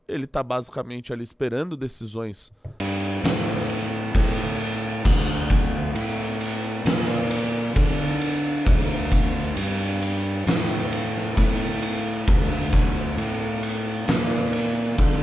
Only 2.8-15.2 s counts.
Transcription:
Already playing: G2
2.80 ride
3.23 A2, snare, ride
3.69 ride
4.15 A2, kick, ride
4.60 ride
5.05 D2, kick, crash
5.50 kick, ride
5.94 A2, ride
6.41 ride
6.85 A#2, snare, ride
7.31 ride
7.76 D3, kick, ride
8.21 ride
8.67 D2, kick, ride
9.12 kick, ride
9.56 G2, ride
10.02 ride
10.46 A2, snare, ride
10.93 ride
11.17 snare
11.37 A2, kick, ride
11.83 ride
12.28 D2, kick, ride
12.73 kick, ride
13.17 A2, ride
13.63 ride
14.08 A#2, snare, ride
14.53 ride
14.98 D3, kick, ride

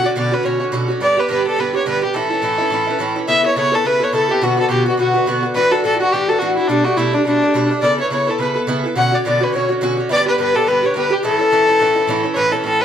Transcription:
0.04 D3 C#4 F#4 D5
0.16 B2 D3 C#4 F#4 D5
0.31 D3 C#4 F#4 B4
0.43 B2 D3 C#4 F#4 C#5
0.60 D3 C#4 F#4
0.72 B2 D3 C#4 F#4
0.88 D3 C#4 F#4
1.00 G2 D3 B3 G4 D5
1.17 D3 B3 G4 B4
1.29 G2 D3 B3 G4 B4
1.45 D3 B3 G4 A4
1.56 G2 D3 B3 B4
1.60 G4
1.73 D3 B3 G4 C#5
1.86 G2 D3 B3 G4 B4
2.02 D3 B3 G4
2.13 A2 E3 C#4 E4 A4
2.30 E3 C#4 E4
2.42 A2 E3 C#4 E4
2.58 E3 C#4 E4
2.70 A2 E3 C#4 E4
2.87 E3 C#4 E4
2.99 A2 E3 C#4 E4
3.16 E3 C#4 E4
3.27 C#3 B3 E4 A4 E5
3.43 B3 E4 A4 C#5
3.56 C#3 B3 E4 A4 C#5
3.72 B3 E4 A4
3.84 C#3 B3 E4 A4 B4
4.00 B3 E4 A4 C#5
4.13 C#3 B3 E4 A4
4.29 B3 E4 G4 A4
4.41 B2 D3 B3 F#4
4.57 D3 B3 F#4 A4
4.69 B2 D3 B3 F#4 G4
4.86 D3 B3 F#4
4.97 B2 D3 B3 F#4
5.14 D3 B3 F#4
5.26 B2 D3 B3 F#4
5.43 D3 B3 F#4
5.54 A2 E3 D4 F#4 B4
5.71 E3 D4 F#4 A4
5.83 A2 E3 D4 F#4 A4
5.95 E4 F#4
6.00 E3 D4 F#4
6.11 A2 E3 D4 G4
6.16 F#4
6.28 E3 D4 F#4 A4
6.38 A2 E3 D4 F#4
6.43 F#4
6.56 D4 E4 F#4
6.61 E3
6.67 B2 G3 A3 D4
6.84 A3 D4 F#4
6.88 G3
6.97 B2 G3 A3 D4 E4
7.13 G3 A3 D4
7.25 B2 G3 A3 D4
7.42 G3 A3 D4
7.54 B2 G3 A3 D4
7.71 G3 A3 D4
7.82 C#3 B3 E4 A4 D5
7.98 B3 E4 A4 C#5
8.10 C#3 B3 E4 A4 C#5
8.27 B3 E4 A4
8.39 C#3 B3 E4 A4 B4
8.55 B3 E4 A4
8.67 C#3 B3 E4 A4
8.84 B3 E4 A4
8.96 B2 D3 C#4 F#4 F#5
9.12 D3 C#4 F#4 D5
9.25 B2 D3 C#4 F#4 D5
9.41 D3 C#4 F#4 B4
9.52 B2 D3 C#4 F#4 C#5
9.69 D3 C#4 F#4
9.81 B2 D3 C#4 F#4
9.97 D3 C#4 F#4
10.09 G2 D3 B3 G4 D5 E5
10.13 D5
10.26 D3 B3 G4 B4
10.38 G2 D3 B3 G4 B4
10.54 D3 B3 G4 A4
10.67 G2 D3 B3 G4 B4
10.83 D3 B3 G4 C#5
10.94 G2 D3 B3 G4 B4
11.10 D3 B3 G4
11.23 A2 E3 C#4 E4 G#4 A4
11.34 A4
11.39 E3 C#4 E4
11.51 A2 E3 C#4 E4
11.67 E3 C#4 E4
11.78 A2 E3 C#4 E4
11.96 E3 C#4 E4
12.07 A2 E3 C#4 E4
12.23 E3 C#4 E4
12.34 A2 E3 C#4 B4 C#5
12.38 E4
12.52 E3 C#4 E4 A4
12.64 A2 E3 C#4 E4 A4
12.80 E4 B4

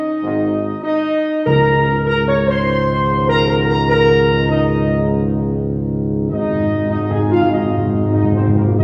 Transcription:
Already playing: D#4 D#5
0.23 G#1 G#2 D#3
0.83 D#4 D#5
1.46 C#2 G#2 C#3 D#3 A#4 A#5
2.07 A#4 A#5
2.28 C#5 C#6
2.48 C5 C6
3.29 A#4 A#5
3.49 A#4 A#5
3.69 A#4 A#5
3.90 A#4 A#5
4.49 D#4 D#5
6.30 G#1 G#2 D#3 D#4 D#5
6.38 G#2
6.45 G#2
6.53 G#2
6.60 G#2
6.66 G#2
6.74 G#2
6.81 G#2
6.88 G#2 D#4 D#5
6.96 G#2
7.03 G#2
7.11 G#2 G#4 G#5
7.17 G#2
7.26 G#2
7.31 G#2 F4 F5
7.41 G#2
7.49 G#2 D#4
7.53 G#2 D#5
7.63 G#2
7.70 G#2
7.77 G#2
7.85 G#2
7.92 G#2
8.00 G#2
8.08 G#2
8.14 G#2 D#4 D#5
8.23 G#2
8.31 G#2 C4
8.36 G#2 C5
8.47 G#2
8.55 G#2 A#3 A#4
8.64 G#2
8.71 G#2
8.79 G#2 D#4 D#5

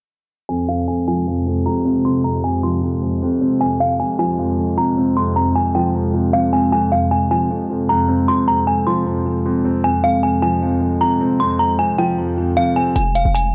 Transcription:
0.49 F2 C3 G#3 G#5
0.69 F2 F5
0.88 F2 G#5
1.07 F3 G#5
1.27 F2
1.46 F2
1.66 F2 A#5
1.85 C4
2.05 F2 C6
2.24 F2 A#5
2.44 F2 G#5
2.63 F3 C6
2.82 F2
3.02 F2
3.22 F2
3.41 C4
3.61 F2 C3 G#5
3.80 F2 F5
4.00 F2 G#5
4.19 F3 G#5
4.39 F2
4.58 F2
4.77 F2 A#5
4.97 C4
5.17 F2 C6
5.36 F2 A#5
5.55 F2 G#5
5.75 F3 G5
5.95 F2
6.14 F2
6.33 F2 F5
6.53 C4 G#5
6.72 F2 G#5
6.92 F2 F5
7.11 F2 G#5
7.31 F3 G#5
7.50 F2
7.70 F2
7.89 F2 A#5
8.08 C4
8.28 F2 C6
8.48 F2 A#5
8.67 F2 G#5
8.87 F3 C6
9.06 F2
9.26 F2
9.46 F2
9.65 C4
9.84 F2 G#3 G#5
10.04 F2 F5
10.23 F2 G#5
10.42 F3 G#5
10.62 F2
10.81 F2
11.01 F2 A#5
11.21 C4
11.40 F2 C6
11.59 F2 A#5
11.79 F2 G#5
11.98 F3 G5
12.18 F2
12.38 F2
12.57 F2 F5
12.76 C4 G#5
12.96 F1 G#5, closed hi-hat
13.15 F5, closed hi-hat
13.25 F1
13.35 G#5, closed hi-hat

